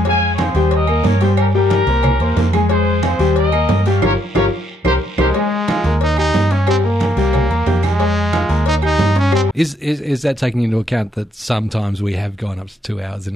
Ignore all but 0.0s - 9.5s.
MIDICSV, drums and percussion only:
0, 0, Header, 1, 2, 480
1, 0, Start_track
1, 0, Key_signature, -4, "minor"
1, 0, Tempo, 330943
1, 86, Time_signature, 4, 2, 24, 8
1, 13795, End_track
2, 0, Start_track
2, 0, Title_t, "Drums"
2, 73, Note_on_c, 9, 56, 110
2, 79, Note_on_c, 9, 74, 83
2, 80, Note_on_c, 9, 68, 92
2, 91, Note_on_c, 9, 63, 37
2, 218, Note_off_c, 9, 56, 0
2, 224, Note_off_c, 9, 74, 0
2, 225, Note_off_c, 9, 68, 0
2, 236, Note_off_c, 9, 63, 0
2, 330, Note_on_c, 9, 63, 36
2, 475, Note_off_c, 9, 63, 0
2, 553, Note_on_c, 9, 66, 66
2, 553, Note_on_c, 9, 68, 106
2, 556, Note_on_c, 9, 56, 76
2, 558, Note_on_c, 9, 73, 69
2, 561, Note_on_c, 9, 63, 111
2, 561, Note_on_c, 9, 75, 56
2, 698, Note_off_c, 9, 66, 0
2, 698, Note_off_c, 9, 68, 0
2, 701, Note_off_c, 9, 56, 0
2, 703, Note_off_c, 9, 73, 0
2, 706, Note_off_c, 9, 63, 0
2, 706, Note_off_c, 9, 75, 0
2, 794, Note_on_c, 9, 56, 76
2, 800, Note_on_c, 9, 73, 76
2, 807, Note_on_c, 9, 63, 33
2, 939, Note_off_c, 9, 56, 0
2, 945, Note_off_c, 9, 73, 0
2, 952, Note_off_c, 9, 63, 0
2, 1031, Note_on_c, 9, 56, 105
2, 1032, Note_on_c, 9, 68, 70
2, 1036, Note_on_c, 9, 74, 74
2, 1047, Note_on_c, 9, 63, 36
2, 1176, Note_off_c, 9, 56, 0
2, 1177, Note_off_c, 9, 68, 0
2, 1181, Note_off_c, 9, 74, 0
2, 1192, Note_off_c, 9, 63, 0
2, 1266, Note_on_c, 9, 68, 101
2, 1277, Note_on_c, 9, 75, 68
2, 1284, Note_on_c, 9, 63, 34
2, 1412, Note_off_c, 9, 68, 0
2, 1422, Note_off_c, 9, 75, 0
2, 1429, Note_off_c, 9, 63, 0
2, 1502, Note_on_c, 9, 66, 94
2, 1514, Note_on_c, 9, 56, 84
2, 1519, Note_on_c, 9, 73, 77
2, 1526, Note_on_c, 9, 63, 98
2, 1647, Note_off_c, 9, 66, 0
2, 1659, Note_off_c, 9, 56, 0
2, 1664, Note_off_c, 9, 73, 0
2, 1671, Note_off_c, 9, 63, 0
2, 1750, Note_on_c, 9, 68, 78
2, 1755, Note_on_c, 9, 56, 69
2, 1756, Note_on_c, 9, 73, 82
2, 1760, Note_on_c, 9, 63, 37
2, 1895, Note_off_c, 9, 68, 0
2, 1900, Note_off_c, 9, 56, 0
2, 1901, Note_off_c, 9, 73, 0
2, 1905, Note_off_c, 9, 63, 0
2, 1991, Note_on_c, 9, 68, 114
2, 1991, Note_on_c, 9, 74, 82
2, 1993, Note_on_c, 9, 56, 113
2, 1995, Note_on_c, 9, 75, 76
2, 2004, Note_on_c, 9, 63, 41
2, 2136, Note_off_c, 9, 68, 0
2, 2136, Note_off_c, 9, 74, 0
2, 2138, Note_off_c, 9, 56, 0
2, 2140, Note_off_c, 9, 75, 0
2, 2149, Note_off_c, 9, 63, 0
2, 2242, Note_on_c, 9, 63, 38
2, 2388, Note_off_c, 9, 63, 0
2, 2470, Note_on_c, 9, 66, 69
2, 2470, Note_on_c, 9, 68, 82
2, 2471, Note_on_c, 9, 56, 83
2, 2480, Note_on_c, 9, 73, 71
2, 2481, Note_on_c, 9, 63, 94
2, 2615, Note_off_c, 9, 66, 0
2, 2615, Note_off_c, 9, 68, 0
2, 2617, Note_off_c, 9, 56, 0
2, 2625, Note_off_c, 9, 73, 0
2, 2626, Note_off_c, 9, 63, 0
2, 2713, Note_on_c, 9, 56, 69
2, 2718, Note_on_c, 9, 73, 70
2, 2722, Note_on_c, 9, 63, 37
2, 2858, Note_off_c, 9, 56, 0
2, 2863, Note_off_c, 9, 73, 0
2, 2867, Note_off_c, 9, 63, 0
2, 2941, Note_on_c, 9, 68, 101
2, 2955, Note_on_c, 9, 56, 105
2, 2956, Note_on_c, 9, 74, 73
2, 2958, Note_on_c, 9, 75, 71
2, 2963, Note_on_c, 9, 63, 35
2, 2963, Note_on_c, 9, 64, 88
2, 3086, Note_off_c, 9, 68, 0
2, 3100, Note_off_c, 9, 56, 0
2, 3101, Note_off_c, 9, 74, 0
2, 3103, Note_off_c, 9, 75, 0
2, 3108, Note_off_c, 9, 63, 0
2, 3108, Note_off_c, 9, 64, 0
2, 3191, Note_on_c, 9, 68, 69
2, 3199, Note_on_c, 9, 63, 33
2, 3336, Note_off_c, 9, 68, 0
2, 3344, Note_off_c, 9, 63, 0
2, 3432, Note_on_c, 9, 66, 88
2, 3434, Note_on_c, 9, 56, 87
2, 3435, Note_on_c, 9, 73, 84
2, 3438, Note_on_c, 9, 63, 108
2, 3577, Note_off_c, 9, 66, 0
2, 3579, Note_off_c, 9, 56, 0
2, 3580, Note_off_c, 9, 73, 0
2, 3583, Note_off_c, 9, 63, 0
2, 3672, Note_on_c, 9, 73, 77
2, 3674, Note_on_c, 9, 63, 90
2, 3675, Note_on_c, 9, 75, 75
2, 3676, Note_on_c, 9, 56, 76
2, 3676, Note_on_c, 9, 68, 104
2, 3817, Note_off_c, 9, 73, 0
2, 3819, Note_off_c, 9, 63, 0
2, 3820, Note_off_c, 9, 75, 0
2, 3821, Note_off_c, 9, 56, 0
2, 3821, Note_off_c, 9, 68, 0
2, 3909, Note_on_c, 9, 56, 118
2, 3914, Note_on_c, 9, 74, 76
2, 3915, Note_on_c, 9, 63, 37
2, 3915, Note_on_c, 9, 68, 93
2, 4054, Note_off_c, 9, 56, 0
2, 4059, Note_off_c, 9, 74, 0
2, 4060, Note_off_c, 9, 63, 0
2, 4060, Note_off_c, 9, 68, 0
2, 4160, Note_on_c, 9, 63, 37
2, 4305, Note_off_c, 9, 63, 0
2, 4391, Note_on_c, 9, 56, 77
2, 4393, Note_on_c, 9, 63, 92
2, 4394, Note_on_c, 9, 73, 75
2, 4395, Note_on_c, 9, 66, 63
2, 4395, Note_on_c, 9, 68, 116
2, 4397, Note_on_c, 9, 75, 58
2, 4536, Note_off_c, 9, 56, 0
2, 4538, Note_off_c, 9, 63, 0
2, 4539, Note_off_c, 9, 73, 0
2, 4540, Note_off_c, 9, 66, 0
2, 4540, Note_off_c, 9, 68, 0
2, 4542, Note_off_c, 9, 75, 0
2, 4630, Note_on_c, 9, 73, 77
2, 4634, Note_on_c, 9, 56, 72
2, 4775, Note_off_c, 9, 73, 0
2, 4779, Note_off_c, 9, 56, 0
2, 4872, Note_on_c, 9, 56, 109
2, 4872, Note_on_c, 9, 74, 70
2, 4879, Note_on_c, 9, 68, 69
2, 4885, Note_on_c, 9, 63, 37
2, 5017, Note_off_c, 9, 74, 0
2, 5018, Note_off_c, 9, 56, 0
2, 5024, Note_off_c, 9, 68, 0
2, 5030, Note_off_c, 9, 63, 0
2, 5109, Note_on_c, 9, 68, 113
2, 5120, Note_on_c, 9, 63, 36
2, 5123, Note_on_c, 9, 75, 72
2, 5254, Note_off_c, 9, 68, 0
2, 5265, Note_off_c, 9, 63, 0
2, 5268, Note_off_c, 9, 75, 0
2, 5349, Note_on_c, 9, 66, 98
2, 5351, Note_on_c, 9, 56, 88
2, 5357, Note_on_c, 9, 73, 76
2, 5364, Note_on_c, 9, 63, 98
2, 5494, Note_off_c, 9, 66, 0
2, 5496, Note_off_c, 9, 56, 0
2, 5502, Note_off_c, 9, 73, 0
2, 5509, Note_off_c, 9, 63, 0
2, 5592, Note_on_c, 9, 68, 73
2, 5598, Note_on_c, 9, 56, 74
2, 5598, Note_on_c, 9, 73, 74
2, 5608, Note_on_c, 9, 63, 35
2, 5737, Note_off_c, 9, 68, 0
2, 5743, Note_off_c, 9, 56, 0
2, 5743, Note_off_c, 9, 73, 0
2, 5753, Note_off_c, 9, 63, 0
2, 5832, Note_on_c, 9, 56, 113
2, 5833, Note_on_c, 9, 65, 107
2, 5837, Note_on_c, 9, 75, 115
2, 5839, Note_on_c, 9, 74, 111
2, 5844, Note_on_c, 9, 63, 115
2, 5977, Note_off_c, 9, 56, 0
2, 5978, Note_off_c, 9, 65, 0
2, 5982, Note_off_c, 9, 75, 0
2, 5984, Note_off_c, 9, 74, 0
2, 5989, Note_off_c, 9, 63, 0
2, 6309, Note_on_c, 9, 56, 109
2, 6311, Note_on_c, 9, 74, 98
2, 6316, Note_on_c, 9, 65, 111
2, 6316, Note_on_c, 9, 75, 87
2, 6319, Note_on_c, 9, 63, 112
2, 6454, Note_off_c, 9, 56, 0
2, 6456, Note_off_c, 9, 74, 0
2, 6461, Note_off_c, 9, 65, 0
2, 6461, Note_off_c, 9, 75, 0
2, 6464, Note_off_c, 9, 63, 0
2, 7030, Note_on_c, 9, 56, 104
2, 7033, Note_on_c, 9, 65, 96
2, 7034, Note_on_c, 9, 75, 114
2, 7042, Note_on_c, 9, 74, 103
2, 7045, Note_on_c, 9, 63, 103
2, 7175, Note_off_c, 9, 56, 0
2, 7178, Note_off_c, 9, 65, 0
2, 7179, Note_off_c, 9, 75, 0
2, 7187, Note_off_c, 9, 74, 0
2, 7190, Note_off_c, 9, 63, 0
2, 7514, Note_on_c, 9, 75, 111
2, 7516, Note_on_c, 9, 56, 100
2, 7516, Note_on_c, 9, 65, 97
2, 7518, Note_on_c, 9, 63, 114
2, 7520, Note_on_c, 9, 74, 102
2, 7659, Note_off_c, 9, 75, 0
2, 7661, Note_off_c, 9, 56, 0
2, 7661, Note_off_c, 9, 65, 0
2, 7663, Note_off_c, 9, 63, 0
2, 7665, Note_off_c, 9, 74, 0
2, 7751, Note_on_c, 9, 56, 100
2, 7753, Note_on_c, 9, 68, 95
2, 7757, Note_on_c, 9, 74, 71
2, 7764, Note_on_c, 9, 63, 39
2, 7896, Note_off_c, 9, 56, 0
2, 7898, Note_off_c, 9, 68, 0
2, 7902, Note_off_c, 9, 74, 0
2, 7909, Note_off_c, 9, 63, 0
2, 8009, Note_on_c, 9, 63, 35
2, 8154, Note_off_c, 9, 63, 0
2, 8235, Note_on_c, 9, 73, 68
2, 8237, Note_on_c, 9, 56, 77
2, 8240, Note_on_c, 9, 66, 65
2, 8240, Note_on_c, 9, 68, 111
2, 8242, Note_on_c, 9, 75, 58
2, 8243, Note_on_c, 9, 63, 108
2, 8380, Note_off_c, 9, 73, 0
2, 8382, Note_off_c, 9, 56, 0
2, 8385, Note_off_c, 9, 66, 0
2, 8385, Note_off_c, 9, 68, 0
2, 8387, Note_off_c, 9, 75, 0
2, 8388, Note_off_c, 9, 63, 0
2, 8474, Note_on_c, 9, 56, 71
2, 8476, Note_on_c, 9, 73, 80
2, 8489, Note_on_c, 9, 63, 37
2, 8619, Note_off_c, 9, 56, 0
2, 8621, Note_off_c, 9, 73, 0
2, 8634, Note_off_c, 9, 63, 0
2, 8713, Note_on_c, 9, 56, 103
2, 8716, Note_on_c, 9, 68, 67
2, 8724, Note_on_c, 9, 74, 78
2, 8735, Note_on_c, 9, 63, 38
2, 8858, Note_off_c, 9, 56, 0
2, 8861, Note_off_c, 9, 68, 0
2, 8869, Note_off_c, 9, 74, 0
2, 8880, Note_off_c, 9, 63, 0
2, 8949, Note_on_c, 9, 68, 93
2, 8959, Note_on_c, 9, 75, 70
2, 8975, Note_on_c, 9, 63, 37
2, 9094, Note_off_c, 9, 68, 0
2, 9104, Note_off_c, 9, 75, 0
2, 9120, Note_off_c, 9, 63, 0
2, 9195, Note_on_c, 9, 56, 88
2, 9198, Note_on_c, 9, 73, 80
2, 9199, Note_on_c, 9, 66, 89
2, 9210, Note_on_c, 9, 63, 89
2, 9340, Note_off_c, 9, 56, 0
2, 9343, Note_off_c, 9, 73, 0
2, 9344, Note_off_c, 9, 66, 0
2, 9356, Note_off_c, 9, 63, 0
2, 9435, Note_on_c, 9, 68, 73
2, 9437, Note_on_c, 9, 56, 73
2, 9437, Note_on_c, 9, 73, 75
2, 9580, Note_off_c, 9, 68, 0
2, 9583, Note_off_c, 9, 56, 0
2, 9583, Note_off_c, 9, 73, 0
2, 9671, Note_on_c, 9, 68, 116
2, 9679, Note_on_c, 9, 75, 73
2, 9681, Note_on_c, 9, 56, 114
2, 9683, Note_on_c, 9, 74, 78
2, 9689, Note_on_c, 9, 63, 41
2, 9816, Note_off_c, 9, 68, 0
2, 9824, Note_off_c, 9, 75, 0
2, 9826, Note_off_c, 9, 56, 0
2, 9828, Note_off_c, 9, 74, 0
2, 9834, Note_off_c, 9, 63, 0
2, 9929, Note_on_c, 9, 63, 36
2, 10074, Note_off_c, 9, 63, 0
2, 10156, Note_on_c, 9, 56, 72
2, 10162, Note_on_c, 9, 66, 67
2, 10162, Note_on_c, 9, 68, 94
2, 10166, Note_on_c, 9, 63, 104
2, 10168, Note_on_c, 9, 73, 66
2, 10301, Note_off_c, 9, 56, 0
2, 10307, Note_off_c, 9, 66, 0
2, 10307, Note_off_c, 9, 68, 0
2, 10311, Note_off_c, 9, 63, 0
2, 10313, Note_off_c, 9, 73, 0
2, 10398, Note_on_c, 9, 56, 75
2, 10402, Note_on_c, 9, 73, 78
2, 10543, Note_off_c, 9, 56, 0
2, 10547, Note_off_c, 9, 73, 0
2, 10634, Note_on_c, 9, 56, 98
2, 10634, Note_on_c, 9, 75, 69
2, 10637, Note_on_c, 9, 74, 73
2, 10644, Note_on_c, 9, 68, 100
2, 10661, Note_on_c, 9, 63, 36
2, 10661, Note_on_c, 9, 64, 86
2, 10779, Note_off_c, 9, 56, 0
2, 10780, Note_off_c, 9, 75, 0
2, 10782, Note_off_c, 9, 74, 0
2, 10789, Note_off_c, 9, 68, 0
2, 10806, Note_off_c, 9, 63, 0
2, 10806, Note_off_c, 9, 64, 0
2, 10888, Note_on_c, 9, 68, 73
2, 10890, Note_on_c, 9, 63, 33
2, 11033, Note_off_c, 9, 68, 0
2, 11035, Note_off_c, 9, 63, 0
2, 11114, Note_on_c, 9, 73, 76
2, 11117, Note_on_c, 9, 56, 85
2, 11124, Note_on_c, 9, 66, 86
2, 11129, Note_on_c, 9, 63, 92
2, 11259, Note_off_c, 9, 73, 0
2, 11262, Note_off_c, 9, 56, 0
2, 11269, Note_off_c, 9, 66, 0
2, 11274, Note_off_c, 9, 63, 0
2, 11351, Note_on_c, 9, 73, 77
2, 11357, Note_on_c, 9, 56, 77
2, 11360, Note_on_c, 9, 75, 73
2, 11366, Note_on_c, 9, 68, 105
2, 11370, Note_on_c, 9, 63, 93
2, 11496, Note_off_c, 9, 73, 0
2, 11502, Note_off_c, 9, 56, 0
2, 11505, Note_off_c, 9, 75, 0
2, 11511, Note_off_c, 9, 68, 0
2, 11515, Note_off_c, 9, 63, 0
2, 11598, Note_on_c, 9, 68, 84
2, 11601, Note_on_c, 9, 56, 113
2, 11609, Note_on_c, 9, 63, 38
2, 11743, Note_off_c, 9, 68, 0
2, 11746, Note_off_c, 9, 56, 0
2, 11754, Note_off_c, 9, 63, 0
2, 11853, Note_on_c, 9, 63, 37
2, 11998, Note_off_c, 9, 63, 0
2, 12077, Note_on_c, 9, 73, 76
2, 12081, Note_on_c, 9, 75, 60
2, 12083, Note_on_c, 9, 66, 59
2, 12083, Note_on_c, 9, 68, 106
2, 12085, Note_on_c, 9, 56, 71
2, 12086, Note_on_c, 9, 63, 103
2, 12222, Note_off_c, 9, 73, 0
2, 12226, Note_off_c, 9, 75, 0
2, 12228, Note_off_c, 9, 66, 0
2, 12228, Note_off_c, 9, 68, 0
2, 12230, Note_off_c, 9, 56, 0
2, 12231, Note_off_c, 9, 63, 0
2, 12314, Note_on_c, 9, 73, 70
2, 12323, Note_on_c, 9, 56, 75
2, 12333, Note_on_c, 9, 63, 36
2, 12459, Note_off_c, 9, 73, 0
2, 12468, Note_off_c, 9, 56, 0
2, 12478, Note_off_c, 9, 63, 0
2, 12554, Note_on_c, 9, 74, 72
2, 12555, Note_on_c, 9, 68, 71
2, 12561, Note_on_c, 9, 56, 113
2, 12574, Note_on_c, 9, 63, 38
2, 12699, Note_off_c, 9, 74, 0
2, 12700, Note_off_c, 9, 68, 0
2, 12706, Note_off_c, 9, 56, 0
2, 12719, Note_off_c, 9, 63, 0
2, 12793, Note_on_c, 9, 68, 98
2, 12802, Note_on_c, 9, 75, 68
2, 12811, Note_on_c, 9, 63, 35
2, 12938, Note_off_c, 9, 68, 0
2, 12947, Note_off_c, 9, 75, 0
2, 12956, Note_off_c, 9, 63, 0
2, 13040, Note_on_c, 9, 66, 89
2, 13041, Note_on_c, 9, 56, 81
2, 13041, Note_on_c, 9, 73, 84
2, 13047, Note_on_c, 9, 63, 98
2, 13185, Note_off_c, 9, 66, 0
2, 13186, Note_off_c, 9, 56, 0
2, 13186, Note_off_c, 9, 73, 0
2, 13192, Note_off_c, 9, 63, 0
2, 13278, Note_on_c, 9, 56, 68
2, 13281, Note_on_c, 9, 68, 72
2, 13286, Note_on_c, 9, 73, 71
2, 13423, Note_off_c, 9, 56, 0
2, 13426, Note_off_c, 9, 68, 0
2, 13431, Note_off_c, 9, 73, 0
2, 13516, Note_on_c, 9, 68, 113
2, 13520, Note_on_c, 9, 56, 109
2, 13520, Note_on_c, 9, 75, 79
2, 13661, Note_off_c, 9, 68, 0
2, 13665, Note_off_c, 9, 56, 0
2, 13665, Note_off_c, 9, 75, 0
2, 13795, End_track
0, 0, End_of_file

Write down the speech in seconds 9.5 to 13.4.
Is, is is that taking into account that sometimes we have gone up to two hours in